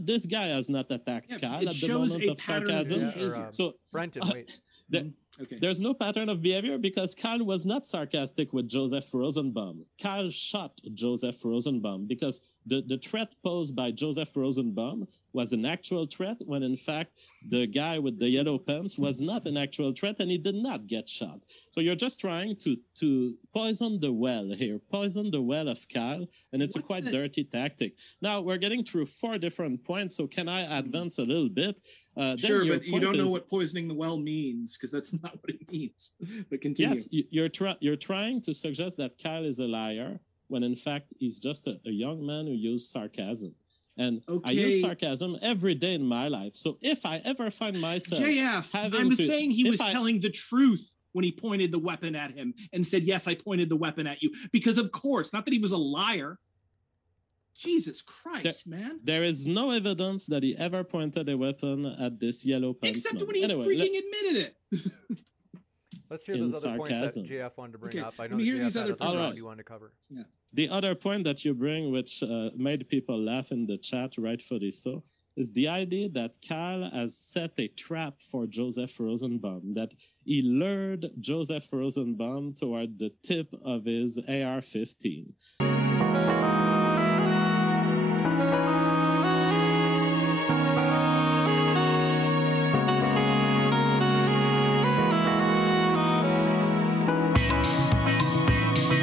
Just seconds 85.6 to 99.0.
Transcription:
85.60 85.97 C#3 medium
85.60 85.97 G#3 medium
85.60 86.12 G#3 medium
85.60 85.97 A#3 medium
85.60 85.97 B3 medium
85.60 85.98 F#4 medium
85.60 86.12 F#4 medium
85.60 88.34 A#4 medium
85.60 86.12 C#5 medium
86.00 86.25 E3 medium
86.00 86.25 G#3 medium
86.00 86.25 A#3 medium
86.00 86.25 F#4 medium
86.14 90.31 E3 medium
86.14 88.36 G#3 medium
86.14 86.44 C#4 medium
86.14 88.36 F#4 medium
86.27 88.21 E3 medium
86.27 88.21 G#3 medium
86.27 88.22 A#3 medium
86.27 88.22 F#4 medium
86.42 87.00 D#4 medium
86.98 87.21 E4 medium
87.19 87.28 G#4 medium
87.26 87.82 F#4 medium
88.24 88.49 E3 medium
88.24 88.49 C#4 medium
88.24 88.50 D#4 medium
88.24 88.50 B4 medium
88.38 88.69 C#4 medium
88.38 92.83 D#4 medium
88.38 95.07 C#5 medium
88.52 90.32 E3 medium
88.52 90.33 C#4 medium
88.52 90.33 D#4 medium
88.52 90.33 B4 medium
88.67 89.25 D#4 medium
89.24 89.53 F#4 medium
89.51 90.07 G#4 medium
90.35 97.32 A#4 medium
90.49 90.74 D#3 medium
90.49 90.74 B3 medium
90.49 90.74 C#4 medium
90.49 90.74 A#4 medium
90.63 90.92 C#4 medium
90.76 92.69 D#3 medium
90.76 92.70 B3 medium
90.76 92.70 C#4 medium
90.76 92.71 A#4 medium
90.90 91.48 D#4 medium
91.47 91.74 G#4 loud
91.75 92.27 F#4 medium
92.73 92.98 C#3 medium
92.73 92.98 G#3 medium
92.73 92.98 A#3 medium
92.73 92.98 B3 medium
92.73 92.98 F#4 medium
92.87 97.31 G#3 medium
92.87 97.32 F#4 medium
92.87 93.01 F#4 medium
93.01 94.94 C#3 medium
93.01 94.94 G#3 medium
93.01 94.95 A#3 medium
93.01 94.95 B3 medium
93.01 94.95 F#4 medium
93.16 93.68 G#4 medium
93.72 93.98 A#4 medium
94.00 94.29 F#4 medium
94.28 94.85 G#4 loud
94.84 95.13 B4 medium
94.97 95.22 E3 medium
94.97 95.22 G#3 medium
94.97 95.23 A#3 medium
94.97 95.23 F#4 medium
95.11 97.33 E4 medium
95.11 95.41 E4 loud
95.25 97.04 E3 medium
95.25 97.05 G#3 medium
95.25 97.05 A#3 medium
95.25 97.05 F#4 medium
95.40 95.97 F#4 loud
95.95 96.22 D#4 medium
96.23 96.75 C#4 medium
97.07 97.47 E3 medium
97.07 97.47 C#4 medium
97.07 97.47 D#4 medium
97.07 97.47 B4 medium
97.34 97.65 C#2 loud
97.34 97.40 B3 medium
97.34 99.02 B3 medium
97.34 97.70 D#4 loud
97.34 97.71 E4 loud
97.34 97.71 B4 loud
97.34 99.02 D#5 medium
97.34 99.02 C#6 medium
97.34 mid tom soft
97.49 99.02 E3 medium
97.49 99.02 C#4 medium
97.49 97.60 C#4 medium
97.49 99.02 B4 medium
97.49 99.02 D#5 medium
97.49 high woodblock medium
97.64 97.73 C#3 medium
97.64 97.68 D#4 medium
97.64 open hi-hat loud
97.78 97.87 C#3 loud
97.78 97.85 E4 medium
97.92 98.01 C#2 medium
97.92 97.96 B3 medium
97.92 mid tom soft
98.05 98.13 C#4 loud
98.05 98.26 D#4 medium
98.05 98.27 E4 medium
98.05 98.27 B4 medium
98.20 98.29 C#3 medium
98.20 98.24 D#4 medium
98.20 open hi-hat loud
98.20 high woodblock medium
98.34 98.43 C#3 medium
98.34 98.41 E4 medium
98.47 98.57 C#2 loud
98.47 98.52 B3 medium
98.47 98.69 D#4 medium
98.47 98.69 E4 medium
98.47 98.69 B4 medium
98.47 mid tom soft
98.62 98.72 C#4 medium
98.76 98.85 C#3 medium
98.76 98.80 D#4 medium
98.76 open hi-hat medium
98.89 99.02 C#3 medium
98.89 99.02 D#4 medium
98.89 99.02 E4 medium
98.89 98.97 E4 medium
98.89 99.02 B4 loud

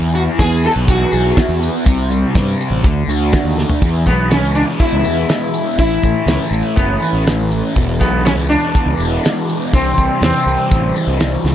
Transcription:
0.00 0.27 E2 loud
0.00 1.12 E2 medium
0.15 1.37 E3 medium
0.15 0.21 F#4 medium
0.15 closed hi-hat medium
0.39 0.67 E2 medium
0.39 0.87 B3 medium
0.39 0.64 G#4 medium
0.39 kick loud
0.39 snare loud
0.39 closed hi-hat medium
0.64 1.11 G#4 medium
0.64 0.72 A4 loud
0.64 closed hi-hat medium
0.76 1.04 B1 medium
0.88 1.59 B3 medium
0.88 1.58 F#4 medium
0.88 kick loud
0.88 closed hi-hat loud
1.12 1.31 B1 medium
1.12 1.86 G#4 medium
1.12 closed hi-hat medium
1.37 1.86 E4 medium
1.37 kick loud
1.37 snare loud
1.37 closed hi-hat loud
1.49 1.68 E2 medium
1.60 1.85 B3 medium
1.60 closed hi-hat medium
1.85 2.23 C2 loud
1.85 2.83 C3 medium
1.85 kick loud
1.85 closed hi-hat medium
2.10 2.84 G3 medium
2.10 closed hi-hat medium
2.35 2.54 G2 medium
2.35 2.84 C4 medium
2.35 kick loud
2.35 snare loud
2.35 closed hi-hat medium
2.60 2.84 G4 medium
2.60 closed hi-hat medium
2.70 2.80 A1 medium
2.84 3.03 D2 loud
2.84 3.83 D3 medium
2.84 kick loud
2.84 closed hi-hat loud
3.07 3.36 D2 medium
3.07 3.82 F#4 medium
3.07 closed hi-hat medium
3.33 3.82 D4 medium
3.33 kick loud
3.33 snare loud
3.33 closed hi-hat loud
3.44 3.63 D#2 medium
3.58 3.82 A3 medium
3.58 snare medium
3.70 floor tom medium
3.82 4.08 E2 medium
3.82 5.05 E2 medium
3.82 kick loud
3.82 closed hi-hat medium
4.06 4.44 B1 medium
4.06 4.55 G#3 medium
4.06 4.30 B3 medium
4.06 kick medium
4.06 closed hi-hat medium
4.31 5.05 E3 medium
4.31 4.55 C#4 medium
4.31 snare loud
4.31 closed hi-hat medium
4.44 4.62 C#2 medium
4.55 5.28 G#3 medium
4.55 4.62 D4 medium
4.55 closed hi-hat medium
4.79 5.78 B3 medium
4.79 5.78 E4 loud
4.79 kick loud
4.79 closed hi-hat medium
4.92 5.02 C#2 medium
5.05 5.24 E2 medium
5.05 5.53 E3 medium
5.05 closed hi-hat medium
5.29 5.79 G#3 medium
5.29 snare loud
5.29 closed hi-hat medium
5.54 6.28 E3 medium
5.54 closed hi-hat medium
5.78 5.97 A1 loud
5.78 7.02 A2 medium
5.78 6.74 E4 loud
5.78 kick medium
5.78 closed hi-hat medium
6.03 6.13 A1 medium
6.03 6.51 A3 medium
6.03 kick medium
6.03 closed hi-hat medium
6.26 6.36 C#2 medium
6.26 7.01 E3 medium
6.26 snare medium
6.26 closed hi-hat medium
6.51 6.61 A1 loud
6.51 7.25 A3 medium
6.51 closed hi-hat medium
6.76 6.96 F#1 loud
6.76 7.22 B3 medium
6.76 7.76 C#4 medium
6.76 kick loud
6.76 closed hi-hat medium
7.02 7.51 E3 medium
7.02 closed hi-hat medium
7.13 7.61 A1 medium
7.26 7.76 A3 medium
7.26 snare loud
7.26 closed hi-hat medium
7.51 8.25 E3 medium
7.51 closed hi-hat medium
7.75 8.01 E1 medium
7.75 8.99 E2 medium
7.75 kick medium
7.75 closed hi-hat medium
8.00 8.37 B1 medium
8.00 8.48 G#3 medium
8.00 8.25 B3 medium
8.00 kick medium
8.00 closed hi-hat medium
8.25 8.99 E3 medium
8.25 8.32 C#4 medium
8.25 snare loud
8.25 closed hi-hat medium
8.37 8.56 C#2 medium
8.49 9.23 G#3 medium
8.49 9.69 D4 loud
8.49 closed hi-hat medium
8.75 9.73 B3 medium
8.75 kick loud
8.75 closed hi-hat medium
8.86 8.96 C#2 medium
8.98 9.18 E1 medium
8.98 9.48 E3 medium
8.98 closed hi-hat medium
9.24 9.73 G#3 medium
9.24 snare loud
9.24 closed hi-hat medium
9.48 10.22 E3 medium
9.48 closed hi-hat medium
9.73 9.92 C2 medium
9.73 10.96 C3 medium
9.73 10.19 C4 medium
9.73 kick loud
9.73 closed hi-hat loud
9.97 10.07 C2 medium
9.97 10.45 G3 medium
9.97 kick medium
9.97 closed hi-hat medium
10.21 10.31 E2 medium
10.21 10.96 E3 medium
10.21 10.93 C4 medium
10.21 snare loud
10.21 closed hi-hat medium
10.46 10.56 C2 medium
10.46 11.21 G3 medium
10.46 closed hi-hat medium
10.71 10.90 A1 medium
10.71 11.46 C4 medium
10.71 kick loud
10.71 closed hi-hat medium
10.96 11.54 E3 medium
10.96 closed hi-hat medium
11.07 11.36 C2 medium
11.20 11.46 G3 medium
11.20 snare loud
11.20 closed hi-hat medium
11.44 11.54 C#2 medium
11.44 11.54 C#3 medium
11.44 snare medium

